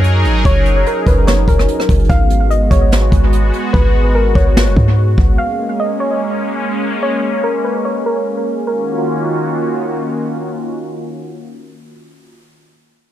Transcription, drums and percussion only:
0.04 closed hi-hat
0.25 closed hi-hat
0.45 kick, closed hi-hat
0.66 closed hi-hat
0.86 closed hi-hat
1.07 kick, closed hi-hat
1.27 snare, closed hi-hat
1.48 kick, closed hi-hat
1.59 cross-stick
1.68 closed hi-hat
1.80 cross-stick
1.89 kick, closed hi-hat
1.94 closed hi-hat
1.99 closed hi-hat
2.05 closed hi-hat
2.10 kick, closed hi-hat
2.30 closed hi-hat
2.51 closed hi-hat
2.71 kick, closed hi-hat
2.92 snare, closed hi-hat
3.12 kick, closed hi-hat
3.33 closed hi-hat
3.54 closed hi-hat
3.74 kick
4.35 kick
4.57 snare
4.76 kick
5.18 kick

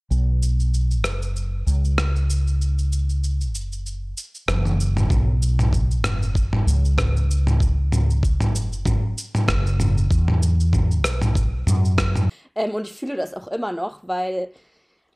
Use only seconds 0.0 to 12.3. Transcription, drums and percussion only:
0.11 cabasa
0.43 cabasa
0.60 cabasa
0.74 cabasa
0.91 cabasa
1.04 cross-stick, cabasa
1.22 cabasa
1.36 cabasa
1.67 cabasa
1.85 cabasa
1.98 cross-stick, cabasa
2.16 cabasa
2.30 cabasa
2.47 cabasa
2.61 cabasa
2.79 cabasa
2.92 cabasa
3.10 cabasa
3.24 cabasa
3.41 cabasa
3.55 cabasa
3.72 cabasa
3.86 cabasa
4.17 cabasa
4.35 cabasa
4.48 cross-stick, high tom, cabasa
4.65 high tom, cabasa
4.80 cabasa
4.97 mid tom, cabasa
5.10 kick, mid tom, cabasa
5.42 cabasa
5.59 mid tom, cabasa
5.73 kick, cabasa
5.91 cabasa
6.04 cross-stick, mid tom, cabasa
6.22 cabasa
6.35 kick, cabasa
6.53 mid tom
6.68 cabasa
6.85 cabasa
6.98 kick, cross-stick, mid tom, cabasa
7.17 cabasa
7.31 cabasa
7.47 mid tom, cabasa
7.60 kick, cabasa
7.92 mid tom, cabasa
8.10 cabasa
8.23 kick, cabasa
8.41 mid tom, cabasa
8.55 cabasa
8.73 cabasa
8.85 kick, mid tom, cabasa
9.18 cabasa
9.35 mid tom, cabasa
9.48 kick, cross-stick, cabasa
9.67 cabasa
9.80 mid tom, cabasa
9.98 cabasa
10.11 kick, cabasa
10.28 mid tom
10.43 cabasa
10.60 cabasa
10.73 kick, mid tom, cabasa
10.91 cabasa
11.04 cross-stick, cabasa
11.22 mid tom, cabasa
11.35 kick, cabasa
11.67 mid tom, cabasa
11.85 cabasa
11.98 kick, cross-stick, cabasa
12.16 mid tom, cabasa

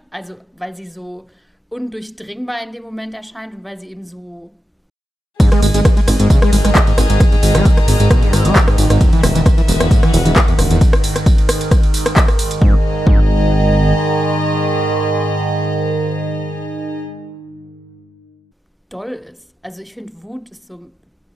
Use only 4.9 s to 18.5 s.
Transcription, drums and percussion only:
5.40 kick, closed hi-hat, ride, tambourine
5.52 cross-stick, ride, tambourine
5.62 open hi-hat, ride, tambourine
5.74 closed hi-hat, ride, tambourine
5.85 kick, cross-stick, closed hi-hat, ride, tambourine
5.97 ride, tambourine
6.08 cross-stick, open hi-hat, ride, tambourine
6.20 closed hi-hat, ride, tambourine
6.30 kick, closed hi-hat, ride, tambourine
6.42 cross-stick, ride, tambourine
6.53 open hi-hat, ride, tambourine
6.65 cross-stick, closed hi-hat, ride, tambourine
6.75 kick, clap, closed hi-hat, ride, tambourine
6.87 ride, tambourine
6.98 cross-stick, open hi-hat, ride, tambourine
7.10 closed hi-hat, ride, tambourine
7.20 kick, cross-stick, closed hi-hat, ride, tambourine
7.32 ride, tambourine
7.43 open hi-hat, ride, tambourine
7.55 cross-stick, closed hi-hat, ride, tambourine
7.65 kick, closed hi-hat, ride, tambourine
7.77 cross-stick, ride, tambourine
7.88 open hi-hat, ride, tambourine
8.00 closed hi-hat, ride, tambourine
8.11 kick, cross-stick, closed hi-hat, ride, tambourine
8.22 ride, tambourine
8.33 cross-stick, open hi-hat, ride, tambourine
8.45 closed hi-hat, ride, tambourine
8.56 kick, clap, closed hi-hat, ride, tambourine
8.68 cross-stick, ride, tambourine
8.78 open hi-hat, ride, tambourine
8.90 cross-stick, closed hi-hat, ride, tambourine
9.01 kick, closed hi-hat, ride, tambourine
9.13 ride, tambourine
9.23 cross-stick, open hi-hat, ride, tambourine
9.35 closed hi-hat, ride, tambourine
9.46 kick, cross-stick, closed hi-hat, ride, tambourine
9.58 ride, tambourine
9.68 open hi-hat, ride, tambourine
9.80 cross-stick, closed hi-hat, ride, tambourine
9.91 kick, closed hi-hat, ride, tambourine
10.03 cross-stick, ride, tambourine
10.14 open hi-hat, ride, tambourine
10.25 closed hi-hat, ride, tambourine
10.36 kick, cross-stick, clap, closed hi-hat, ride, tambourine
10.48 ride, tambourine
10.59 cross-stick, open hi-hat, ride, tambourine
10.71 closed hi-hat, ride, tambourine
10.81 kick, closed hi-hat, ride, tambourine
10.93 cross-stick, ride, tambourine
11.04 open hi-hat, ride, tambourine
11.16 cross-stick, closed hi-hat, ride, tambourine
11.26 kick, closed hi-hat, ride, tambourine
11.38 ride, tambourine
11.49 cross-stick, open hi-hat, ride, tambourine
11.61 closed hi-hat, ride, tambourine
11.71 kick, cross-stick, closed hi-hat, ride, tambourine
11.83 ride, tambourine
11.94 open hi-hat, ride, tambourine
12.06 cross-stick, closed hi-hat, ride, tambourine
12.16 kick, clap, closed hi-hat, ride, tambourine
12.28 cross-stick, ride, tambourine
12.39 open hi-hat, ride, tambourine
12.51 closed hi-hat, ride, tambourine
12.62 kick
13.07 kick

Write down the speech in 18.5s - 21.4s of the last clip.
doll ist. Also, ich finde, Wut ist so